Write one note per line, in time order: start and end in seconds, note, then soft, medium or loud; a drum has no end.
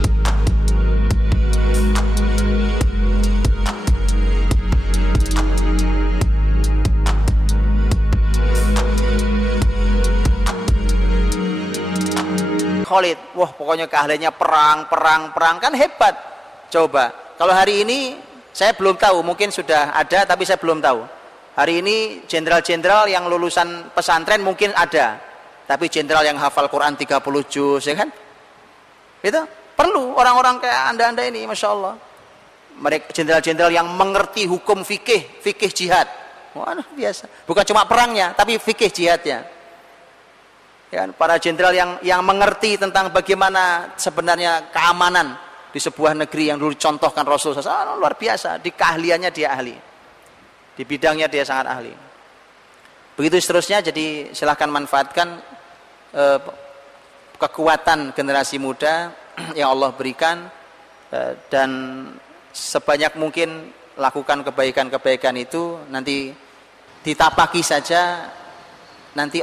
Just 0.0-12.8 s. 0.00 2.78 G#3 medium
0.00 2.78 F#4 medium
0.00 6.17 A#4 medium
0.00 2.78 B4 medium
0.04 0.45 G#1 loud
0.04 kick medium
0.04 closed hi-hat medium
0.26 clap loud
0.26 closed hi-hat medium
0.47 1.08 G#1 medium
0.47 kick medium
0.47 closed hi-hat medium
0.68 closed hi-hat medium
1.11 1.31 G#1 loud
1.11 kick loud
1.11 closed hi-hat medium
1.32 2.77 G#1 loud
1.32 kick medium
1.53 closed hi-hat medium
1.74 open hi-hat medium
1.96 clap loud
1.96 closed hi-hat medium
2.17 closed hi-hat medium
2.38 closed hi-hat medium
2.81 3.42 F#1 loud
2.81 6.18 F#3 medium
2.81 6.18 D#4 medium
2.81 6.18 G#4 medium
2.81 kick loud
2.81 closed hi-hat medium
3.24 closed hi-hat medium
3.45 3.65 F#1 loud
3.45 kick medium
3.45 closed hi-hat medium
3.66 clap loud
3.66 closed hi-hat medium
3.87 4.49 F#1 loud
3.87 kick medium
3.87 closed hi-hat medium
4.09 closed hi-hat medium
4.51 4.72 F#1 loud
4.51 kick loud
4.51 closed hi-hat medium
4.72 5.13 F#1 loud
4.72 kick medium
4.94 closed hi-hat medium
5.15 6.17 F#1 loud
5.15 kick medium
5.15 closed hi-hat soft
5.20 closed hi-hat medium
5.26 closed hi-hat medium
5.31 closed hi-hat medium
5.37 clap loud
5.37 closed hi-hat medium
5.58 closed hi-hat medium
5.79 closed hi-hat medium
6.21 6.83 G#1 loud
6.21 9.58 G#3 medium
6.21 9.58 F#4 medium
6.21 12.84 A#4 medium
6.21 9.58 B4 medium
6.21 kick loud
6.21 closed hi-hat medium
6.64 closed hi-hat medium
6.85 7.26 G#1 loud
6.85 kick medium
6.85 closed hi-hat medium
7.07 clap loud
7.07 closed hi-hat medium
7.28 7.89 G#1 loud
7.28 kick loud
7.28 closed hi-hat medium
7.49 closed hi-hat medium
7.91 8.12 G#1 loud
7.91 kick loud
7.91 closed hi-hat medium
8.13 9.58 G#1 loud
8.13 kick medium
8.34 closed hi-hat medium
8.55 open hi-hat medium
8.77 clap loud
8.77 closed hi-hat medium
8.98 closed hi-hat medium
9.19 closed hi-hat medium
9.62 10.23 F#1 loud
9.62 12.84 F#3 medium
9.62 12.84 D#4 medium
9.62 12.84 G#4 medium
9.62 kick loud
9.62 closed hi-hat medium
10.04 closed hi-hat medium
10.25 10.46 F#1 loud
10.25 kick medium
10.25 closed hi-hat medium
10.47 clap loud
10.47 closed hi-hat medium
10.68 11.29 F#1 loud
10.68 kick loud
10.68 closed hi-hat medium
10.89 closed hi-hat medium
11.32 closed hi-hat medium
11.74 closed hi-hat medium
11.96 closed hi-hat soft
12.01 closed hi-hat medium
12.06 closed hi-hat medium
12.11 closed hi-hat medium
12.17 clap loud
12.17 closed hi-hat medium
12.38 closed hi-hat medium
12.59 closed hi-hat medium